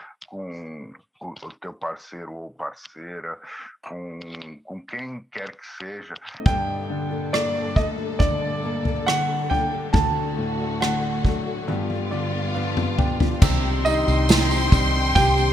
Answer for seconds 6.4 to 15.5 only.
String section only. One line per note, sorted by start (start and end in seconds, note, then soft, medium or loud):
6.46 9.90 G2 medium
6.46 9.91 A#2 medium
6.46 13.38 D3 medium
6.46 9.91 A4 medium
9.94 11.66 D2 medium
9.94 11.66 A3 medium
9.94 11.67 F#4 medium
11.68 13.40 G2 medium
11.68 13.40 B3 medium
11.68 13.41 F4 medium
13.42 15.52 D#3 medium
13.42 15.52 C5 medium
13.42 15.52 G5 medium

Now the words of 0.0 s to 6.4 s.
com o, teu parceiro ou parceira, com, com quem quer que seja,